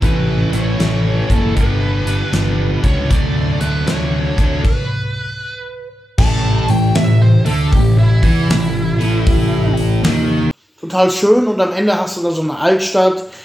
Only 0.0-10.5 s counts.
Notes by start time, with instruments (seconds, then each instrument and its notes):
0.00 picked electric bass A1, distorted electric guitar A2 E3 A3 C#4 E4, lead electric guitar B4, kick, closed hi-hat
0.51 picked electric bass A1, distorted electric guitar A2 E3 A3 C#4 E4, lead electric guitar C#5, closed hi-hat
0.78 picked electric bass A1, distorted electric guitar A2 E3 A3 C#4 E4, snare, closed hi-hat
1.28 picked electric bass F#1, distorted electric guitar A2 E3 A3 C#4 E4, lead electric guitar A4, kick, closed hi-hat
1.55 picked electric bass G1, distorted electric guitar G2 D3 G3 B3 D4, lead electric guitar B4, kick, closed hi-hat
2.06 distorted electric guitar G2 D3 G3 B3 D4, closed hi-hat
2.33 picked electric bass G1, distorted electric guitar G2 D3 G3 B3 D4, snare, closed hi-hat
2.83 picked electric bass C#2, distorted electric guitar G2 D3 G3 B3 D4, lead electric guitar C#5, kick, closed hi-hat
3.09 picked electric bass D2, distorted electric guitar D3 F#3 A3 D4, lead electric guitar D5, kick, closed hi-hat
3.59 picked electric bass D2, distorted electric guitar D3 F#3 A3 D4, lead electric guitar B4, closed hi-hat
3.86 picked electric bass D2, distorted electric guitar D3 F#3 A3 D4, lead electric guitar C#5, snare, closed hi-hat
4.36 picked electric bass D2, distorted electric guitar D3 F#3 A3 D4, kick, closed hi-hat
4.64 lead electric guitar B4, kick, crash
6.18 picked electric bass A1, distorted electric guitar A2, lead electric guitar A5, kick, crash
6.68 picked electric bass A1, distorted electric guitar A2, lead electric guitar G5, open hi-hat
6.95 picked electric bass A1, distorted electric guitar A2, lead electric guitar E5, snare, open hi-hat
7.22 lead electric guitar C5
7.45 picked electric bass D2, distorted electric guitar D3, lead electric guitar A4, open hi-hat
7.72 picked electric bass A1, distorted electric guitar A2, lead electric guitar G4, kick, open hi-hat
7.98 lead electric guitar E4
8.23 picked electric bass E2, distorted electric guitar E3, lead electric guitar E4, kick, open hi-hat
8.50 picked electric bass A1, distorted electric guitar A2, snare, open hi-hat
8.99 picked electric bass A1, distorted electric guitar A2, open hi-hat
9.27 kick, open hi-hat
9.77 open hi-hat
10.03 picked electric bass D#2, distorted electric guitar D#3, snare, open hi-hat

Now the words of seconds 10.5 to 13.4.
Total schön und am Ende hast du da so eine Altstadt,